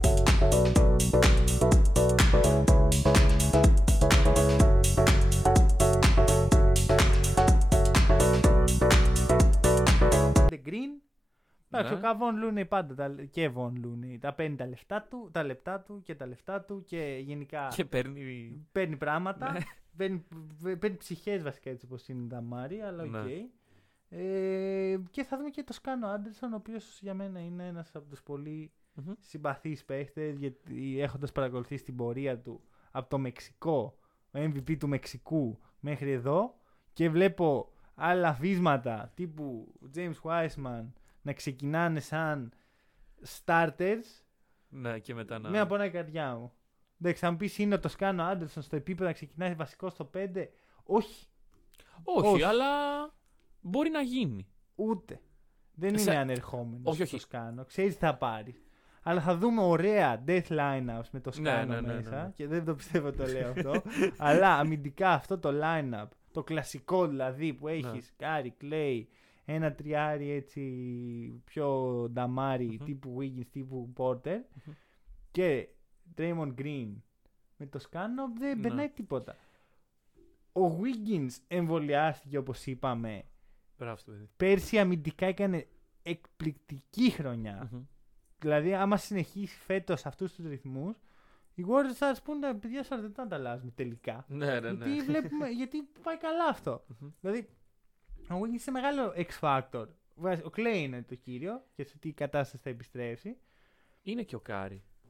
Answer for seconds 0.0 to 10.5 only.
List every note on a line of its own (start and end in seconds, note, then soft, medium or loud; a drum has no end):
0.04 0.39 F#1 medium
0.04 0.23 F#4 medium
0.04 0.23 A4 medium
0.04 0.23 C#5 medium
0.04 0.23 E5 medium
0.04 kick medium
0.04 open hi-hat loud
0.04 shaker medium
0.17 closed hi-hat medium
0.17 closed hi-hat soft
0.27 kick loud
0.27 snare loud
0.27 clap loud
0.27 closed hi-hat medium
0.27 shaker medium
0.41 0.50 F#1 loud
0.41 0.50 F#4 medium
0.41 0.50 A4 medium
0.41 0.50 C#5 medium
0.41 0.50 E5 loud
0.52 0.74 B1 loud
0.52 0.65 F#4 medium
0.52 0.65 A4 medium
0.52 0.65 B4 medium
0.52 0.65 D5 medium
0.52 open hi-hat medium
0.52 shaker medium
0.65 snare medium
0.76 1.11 B1 loud
0.76 0.95 F#4 medium
0.76 0.95 A4 medium
0.76 0.95 B4 medium
0.76 0.95 D5 loud
0.76 kick loud
0.76 closed hi-hat medium
0.76 shaker medium
1.00 open hi-hat loud
1.00 shaker medium
1.13 1.59 B1 loud
1.13 1.58 F#4 medium
1.13 1.58 A4 medium
1.13 1.58 B4 medium
1.13 1.58 D5 medium
1.23 kick loud
1.23 snare loud
1.23 clap loud
1.23 closed hi-hat medium
1.23 shaker medium
1.37 closed hi-hat soft
1.48 open hi-hat medium
1.48 shaker medium
1.61 1.69 B1 medium
1.61 1.72 F#4 medium
1.61 1.72 A4 medium
1.61 1.71 B4 medium
1.61 1.71 E5 medium
1.61 closed hi-hat medium
1.72 kick loud
1.72 closed hi-hat medium
1.72 shaker medium
1.85 closed hi-hat soft
1.96 2.31 B1 medium
1.96 2.15 F#4 medium
1.96 2.15 A4 medium
1.96 2.15 B4 medium
1.96 2.15 D5 loud
1.96 open hi-hat loud
1.96 shaker medium
2.09 closed hi-hat soft
2.19 kick loud
2.19 snare loud
2.19 clap loud
2.19 closed hi-hat medium
2.19 shaker medium
2.33 2.42 B1 loud
2.33 2.42 F#4 medium
2.33 2.42 A4 medium
2.33 2.42 B4 medium
2.33 2.42 D5 loud
2.44 2.66 C#2 loud
2.44 2.57 E4 medium
2.44 2.57 G#4 medium
2.44 2.57 B4 medium
2.44 2.57 C#5 medium
2.44 open hi-hat loud
2.44 shaker medium
2.68 3.03 C#2 medium
2.68 2.87 E4 medium
2.68 2.87 G#4 medium
2.68 2.87 B4 medium
2.68 2.87 C#5 loud
2.68 kick loud
2.68 closed hi-hat medium
2.68 shaker medium
2.92 open hi-hat medium
2.92 open hi-hat loud
3.05 3.51 C#2 medium
3.05 3.50 E4 medium
3.05 3.50 G#4 medium
3.05 3.50 B4 medium
3.05 3.50 C#5 medium
3.05 snare soft
3.15 kick loud
3.15 snare loud
3.15 clap loud
3.15 closed hi-hat medium
3.15 shaker medium
3.29 snare soft
3.29 closed hi-hat soft
3.40 open hi-hat medium
3.40 shaker medium
3.53 3.61 C#2 medium
3.53 3.64 E4 medium
3.53 3.64 G#4 medium
3.53 3.64 B4 medium
3.53 3.64 E5 medium
3.53 snare soft
3.53 closed hi-hat soft
3.64 kick loud
3.64 closed hi-hat medium
3.64 shaker medium
3.77 closed hi-hat soft
3.88 kick medium
3.88 open hi-hat loud
3.88 shaker medium
4.01 4.23 C#2 medium
4.01 4.19 E4 medium
4.01 4.19 G#4 medium
4.01 4.19 B4 medium
4.01 4.19 C#5 medium
4.01 closed hi-hat soft
4.12 kick loud
4.12 snare loud
4.12 clap loud
4.12 closed hi-hat medium
4.12 shaker medium
4.25 4.34 C#2 loud
4.25 4.34 E4 medium
4.25 4.34 G#4 medium
4.25 4.34 B4 medium
4.25 4.34 C#5 loud
4.25 closed hi-hat soft
4.36 4.58 C#2 loud
4.36 4.55 E4 medium
4.36 4.55 G#4 medium
4.36 4.55 B4 medium
4.36 4.55 C#5 loud
4.36 open hi-hat medium
4.36 shaker medium
4.49 snare medium
4.60 4.95 F#1 medium
4.60 4.79 F#4 medium
4.60 4.79 A4 medium
4.60 4.79 C#5 medium
4.60 4.79 E5 loud
4.60 kick loud
4.60 closed hi-hat medium
4.60 shaker medium
4.84 open hi-hat loud
4.84 shaker medium
4.97 5.43 F#1 loud
4.97 5.42 F#4 medium
4.97 5.42 A4 medium
4.97 5.42 C#5 medium
4.97 5.42 E5 medium
5.08 kick loud
5.08 snare loud
5.08 clap loud
5.08 closed hi-hat medium
5.08 shaker medium
5.21 closed hi-hat soft
5.32 open hi-hat medium
5.32 shaker medium
5.45 5.53 F#1 medium
5.45 5.56 F#4 medium
5.45 5.56 A4 medium
5.45 5.56 C#5 medium
5.45 5.56 F#5 medium
5.45 closed hi-hat soft
5.56 kick loud
5.56 closed hi-hat medium
5.56 shaker medium
5.69 closed hi-hat soft
5.80 6.15 F#1 medium
5.80 5.99 F#4 medium
5.80 5.99 A4 medium
5.80 5.99 C#5 medium
5.80 5.99 E5 medium
5.80 open hi-hat loud
5.80 shaker medium
5.93 closed hi-hat medium
6.03 kick loud
6.03 snare loud
6.03 clap loud
6.03 closed hi-hat medium
6.03 shaker medium
6.17 6.26 F#1 loud
6.17 6.26 F#4 medium
6.17 6.26 A4 medium
6.17 6.26 C#5 medium
6.17 6.26 E5 loud
6.28 6.50 F#1 loud
6.28 6.41 F#4 medium
6.28 6.41 A4 medium
6.28 6.41 C#5 medium
6.28 6.41 E5 medium
6.28 open hi-hat medium
6.28 shaker medium
6.52 6.71 F#4 loud
6.52 6.71 A4 medium
6.52 6.71 C#5 medium
6.52 6.71 E5 loud
6.52 kick loud
6.52 closed hi-hat medium
6.52 shaker medium
6.76 open hi-hat medium
6.76 open hi-hat loud
6.89 7.35 F#1 medium
6.89 7.34 F#4 medium
6.89 7.34 A4 medium
6.89 7.34 C#5 medium
6.89 7.34 E5 medium
6.89 snare soft
6.99 kick loud
6.99 snare loud
6.99 clap loud
6.99 closed hi-hat medium
6.99 shaker medium
7.13 snare soft
7.13 closed hi-hat soft
7.24 open hi-hat medium
7.24 shaker medium
7.37 7.45 F#1 medium
7.37 7.48 F#4 medium
7.37 7.48 A4 medium
7.37 7.48 C#5 medium
7.37 7.48 F#5 medium
7.37 snare soft
7.37 closed hi-hat medium
7.48 kick loud
7.48 closed hi-hat medium
7.48 shaker medium
7.61 closed hi-hat soft
7.72 8.07 F#1 loud
7.72 7.91 F#4 medium
7.72 7.91 A4 medium
7.72 7.91 C#5 medium
7.72 7.91 E5 loud
7.72 kick medium
7.72 open hi-hat medium
7.72 shaker medium
7.85 closed hi-hat soft
7.95 kick loud
7.95 snare loud
7.95 clap loud
7.95 closed hi-hat medium
7.95 shaker medium
8.09 8.18 F#1 loud
8.09 8.18 F#4 medium
8.09 8.18 A4 medium
8.09 8.18 C#5 medium
8.09 8.18 E5 loud
8.20 8.42 B1 loud
8.20 8.33 F#4 medium
8.20 8.33 A4 medium
8.20 8.33 B4 medium
8.20 8.33 D5 medium
8.20 open hi-hat medium
8.20 shaker medium
8.33 snare medium
8.44 8.79 B1 loud
8.44 8.63 F#4 medium
8.44 8.63 A4 medium
8.44 8.63 B4 medium
8.44 8.63 D5 loud
8.44 kick loud
8.44 closed hi-hat medium
8.44 shaker medium
8.68 open hi-hat loud
8.68 shaker medium
8.81 9.27 B1 loud
8.81 9.26 F#4 medium
8.81 9.26 A4 medium
8.81 9.26 B4 medium
8.81 9.26 D5 medium
8.91 kick loud
8.91 snare loud
8.91 clap loud
8.91 closed hi-hat medium
8.91 shaker medium
9.05 closed hi-hat soft
9.16 open hi-hat medium
9.16 shaker medium
9.29 9.37 B1 medium
9.29 9.40 F#4 medium
9.29 9.40 A4 medium
9.29 9.40 B4 medium
9.29 9.40 E5 medium
9.29 closed hi-hat medium
9.40 kick loud
9.40 closed hi-hat medium
9.40 shaker medium
9.53 closed hi-hat soft
9.64 9.99 B1 medium
9.64 9.83 F#4 medium
9.64 9.83 A4 medium
9.64 9.83 B4 medium
9.64 9.83 D5 medium
9.64 open hi-hat loud
9.64 shaker medium
9.77 closed hi-hat medium
9.87 kick loud
9.87 snare loud
9.87 clap loud
9.87 closed hi-hat medium
9.87 shaker medium
10.01 10.10 B1 loud
10.01 10.10 F#4 medium
10.01 10.10 A4 medium
10.01 10.10 B4 medium
10.01 10.10 D5 loud
10.12 10.34 C#2 loud
10.12 10.25 E4 medium
10.12 10.25 G#4 medium
10.12 10.25 B4 medium
10.12 10.25 C#5 medium
10.12 open hi-hat medium
10.12 shaker medium
10.36 10.49 C#2 loud
10.36 10.49 E4 medium
10.36 10.49 G#4 medium
10.36 10.49 B4 medium
10.36 10.49 C#5 loud
10.36 kick loud
10.36 closed hi-hat medium
10.36 shaker medium